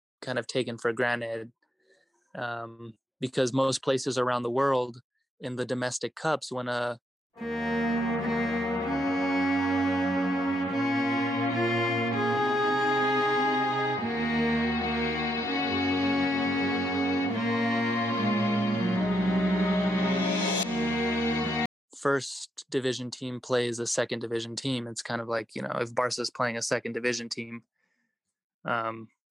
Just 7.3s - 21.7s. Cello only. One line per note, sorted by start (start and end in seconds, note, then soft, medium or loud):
7.39 8.14 A#3 loud
8.22 8.76 A#3 medium
8.84 10.62 C#4 loud
10.70 11.45 C#4 loud
11.53 12.07 F4 medium
12.15 13.93 G#4 loud
14.01 14.76 A#3 loud
14.84 15.38 A#3 medium
15.46 17.24 C#4 loud
17.32 18.07 A#3 loud
18.15 18.69 G#3 medium
18.77 20.55 F#3 loud
20.63 21.38 A#3 loud
21.46 21.66 A#3 medium